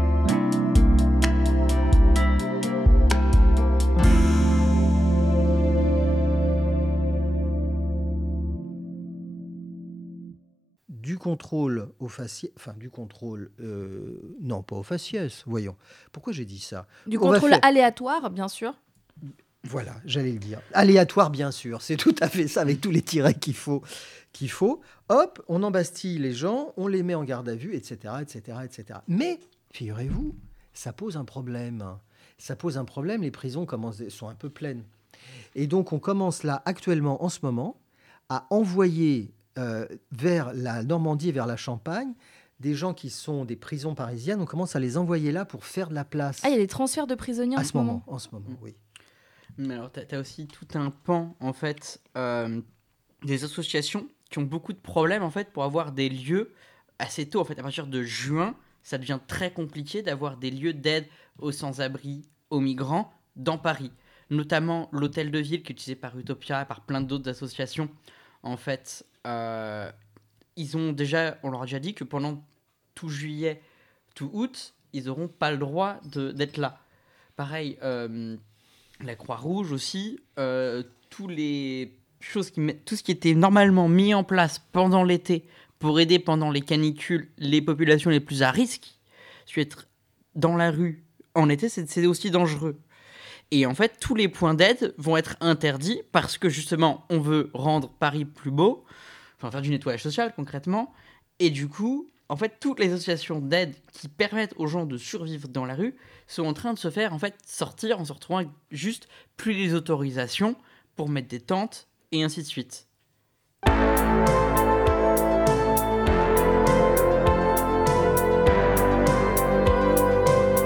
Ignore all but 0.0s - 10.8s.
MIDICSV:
0, 0, Header, 1, 7, 480
1, 0, Start_track
1, 0, Key_signature, -1, "minor"
1, 0, Tempo, 937500
1, 147, Time_signature, 4, 2, 24, 8
1, 5514, End_track
2, 0, Start_track
2, 0, Title_t, "Ambient pad"
2, 0, Program_c, 0, 92
2, 0, Note_on_c, 0, 53, 86
2, 0, Note_on_c, 0, 74, 79
2, 0, Note_on_c, 0, 76, 75
2, 0, Note_on_c, 0, 84, 98
2, 128, Note_off_c, 0, 53, 0
2, 128, Note_off_c, 0, 74, 0
2, 128, Note_off_c, 0, 84, 0
2, 146, Note_on_c, 0, 67, 86
2, 146, Note_on_c, 0, 72, 76
2, 146, Note_on_c, 0, 82, 96
2, 1097, Note_off_c, 0, 82, 0
2, 1106, Note_on_c, 0, 81, 89
2, 2047, Note_off_c, 0, 67, 0
2, 2047, Note_off_c, 0, 72, 0
2, 2047, Note_off_c, 0, 76, 0
2, 2057, Note_off_c, 0, 81, 0
2, 2068, Note_on_c, 0, 62, 86
2, 2068, Note_on_c, 0, 72, 79
2, 2068, Note_on_c, 0, 76, 81
2, 2069, Note_on_c, 0, 74, 89
2, 4376, Note_off_c, 0, 62, 0
2, 4377, Note_off_c, 0, 72, 0
2, 4377, Note_off_c, 0, 74, 0
2, 4377, Note_off_c, 0, 76, 0
2, 5514, End_track
3, 0, Start_track
3, 0, Title_t, "Synth bell"
3, 0, Program_c, 1, 98
3, 0, Note_on_c, 1, 62, 71
3, 274, Note_off_c, 1, 62, 0
3, 1106, Note_on_c, 1, 64, 71
3, 2068, Note_on_c, 1, 65, 56
3, 2286, Note_off_c, 1, 64, 0
3, 4426, Note_off_c, 1, 65, 0
3, 5514, End_track
4, 0, Start_track
4, 0, Title_t, "Tine electric piano"
4, 0, Program_c, 2, 4
4, 0, Control_c, 2, 64, 127
4, 0, Note_on_c, 2, 53, 79
4, 0, Note_on_c, 2, 57, 73
4, 0, Note_on_c, 2, 60, 70
4, 0, Note_on_c, 2, 64, 81
4, 118, Note_off_c, 2, 53, 0
4, 124, Note_off_c, 2, 57, 0
4, 129, Note_on_c, 2, 55, 71
4, 130, Note_off_c, 2, 60, 0
4, 136, Note_off_c, 2, 64, 0
4, 142, Note_on_c, 2, 58, 69
4, 154, Control_c, 2, 64, 0
4, 155, Note_on_c, 2, 62, 70
4, 167, Note_on_c, 2, 64, 87
4, 245, Control_c, 2, 64, 127
4, 2031, Note_on_c, 2, 53, 82
4, 2038, Note_off_c, 2, 55, 0
4, 2044, Note_off_c, 2, 58, 0
4, 2050, Note_off_c, 2, 62, 0
4, 2056, Note_off_c, 2, 64, 0
4, 2056, Note_on_c, 2, 57, 74
4, 2075, Control_c, 2, 64, 0
4, 2081, Note_on_c, 2, 60, 74
4, 2106, Note_on_c, 2, 64, 88
4, 2152, Control_c, 2, 64, 127
4, 4389, Note_off_c, 2, 53, 0
4, 4415, Note_off_c, 2, 57, 0
4, 4440, Note_off_c, 2, 60, 0
4, 4465, Note_off_c, 2, 64, 0
4, 5274, Control_c, 2, 64, 0
4, 5514, End_track
5, 0, Start_track
5, 0, Title_t, "Nylon-string guitar"
5, 0, Program_c, 3, 24
5, 0, Note_on_c, 3, 50, 81
5, 0, Note_on_c, 3, 53, 67
5, 0, Note_on_c, 3, 60, 63
5, 0, Note_on_c, 3, 64, 74
5, 144, Note_off_c, 3, 50, 0
5, 146, Note_on_c, 3, 48, 82
5, 195, Note_off_c, 3, 53, 0
5, 385, Note_off_c, 3, 60, 0
5, 387, Note_on_c, 3, 58, 59
5, 402, Note_off_c, 3, 64, 0
5, 627, Note_on_c, 3, 64, 70
5, 867, Note_on_c, 3, 55, 69
5, 1105, Note_off_c, 3, 64, 0
5, 1107, Note_on_c, 3, 64, 70
5, 1341, Note_off_c, 3, 58, 0
5, 1348, Note_on_c, 3, 58, 60
5, 1582, Note_off_c, 3, 55, 0
5, 1588, Note_on_c, 3, 55, 62
5, 1821, Note_off_c, 3, 58, 0
5, 1827, Note_on_c, 3, 58, 64
5, 2038, Note_off_c, 3, 48, 0
5, 2040, Note_on_c, 3, 50, 84
5, 2073, Note_off_c, 3, 55, 0
5, 2075, Note_on_c, 3, 53, 84
5, 2100, Note_off_c, 3, 58, 0
5, 2102, Note_on_c, 3, 60, 85
5, 2126, Note_off_c, 3, 64, 0
5, 2128, Note_on_c, 3, 64, 91
5, 4420, Note_off_c, 3, 50, 0
5, 4454, Note_off_c, 3, 53, 0
5, 4481, Note_off_c, 3, 60, 0
5, 4507, Note_off_c, 3, 64, 0
5, 5514, End_track
6, 0, Start_track
6, 0, Title_t, "808-style bass"
6, 0, Program_c, 4, 38
6, 0, Note_on_c, 4, 38, 102
6, 133, Note_off_c, 4, 38, 0
6, 387, Note_on_c, 4, 36, 104
6, 966, Note_off_c, 4, 36, 0
6, 986, Note_on_c, 4, 36, 106
6, 1217, Note_off_c, 4, 36, 0
6, 1465, Note_on_c, 4, 36, 104
6, 1696, Note_off_c, 4, 36, 0
6, 1708, Note_on_c, 4, 36, 101
6, 2053, Note_off_c, 4, 36, 0
6, 2067, Note_on_c, 4, 38, 104
6, 4376, Note_off_c, 4, 38, 0
6, 5514, End_track
7, 0, Start_track
7, 0, Title_t, "Drums"
7, 147, Note_on_c, 9, 42, 73
7, 198, Note_off_c, 9, 42, 0
7, 268, Note_on_c, 9, 42, 56
7, 319, Note_off_c, 9, 42, 0
7, 386, Note_on_c, 9, 36, 88
7, 386, Note_on_c, 9, 42, 71
7, 437, Note_off_c, 9, 36, 0
7, 437, Note_off_c, 9, 42, 0
7, 505, Note_on_c, 9, 42, 55
7, 556, Note_off_c, 9, 42, 0
7, 626, Note_on_c, 9, 42, 76
7, 634, Note_on_c, 9, 26, 119
7, 677, Note_off_c, 9, 42, 0
7, 685, Note_off_c, 9, 26, 0
7, 746, Note_on_c, 9, 42, 57
7, 797, Note_off_c, 9, 42, 0
7, 867, Note_on_c, 9, 42, 65
7, 918, Note_off_c, 9, 42, 0
7, 985, Note_on_c, 9, 36, 99
7, 987, Note_on_c, 9, 42, 59
7, 1036, Note_off_c, 9, 36, 0
7, 1038, Note_off_c, 9, 42, 0
7, 1105, Note_on_c, 9, 42, 73
7, 1156, Note_off_c, 9, 42, 0
7, 1226, Note_on_c, 9, 42, 49
7, 1277, Note_off_c, 9, 42, 0
7, 1346, Note_on_c, 9, 42, 77
7, 1397, Note_off_c, 9, 42, 0
7, 1464, Note_on_c, 9, 36, 84
7, 1515, Note_off_c, 9, 36, 0
7, 1587, Note_on_c, 9, 42, 67
7, 1594, Note_on_c, 9, 26, 114
7, 1594, Note_on_c, 9, 37, 91
7, 1638, Note_off_c, 9, 42, 0
7, 1645, Note_off_c, 9, 26, 0
7, 1645, Note_off_c, 9, 37, 0
7, 1704, Note_on_c, 9, 42, 53
7, 1707, Note_on_c, 9, 36, 91
7, 1756, Note_off_c, 9, 42, 0
7, 1759, Note_off_c, 9, 36, 0
7, 1827, Note_on_c, 9, 42, 36
7, 1878, Note_off_c, 9, 42, 0
7, 1946, Note_on_c, 9, 42, 58
7, 1998, Note_off_c, 9, 42, 0
7, 2066, Note_on_c, 9, 49, 90
7, 2067, Note_on_c, 9, 36, 113
7, 2117, Note_off_c, 9, 49, 0
7, 2118, Note_off_c, 9, 36, 0
7, 5514, End_track
0, 0, End_of_file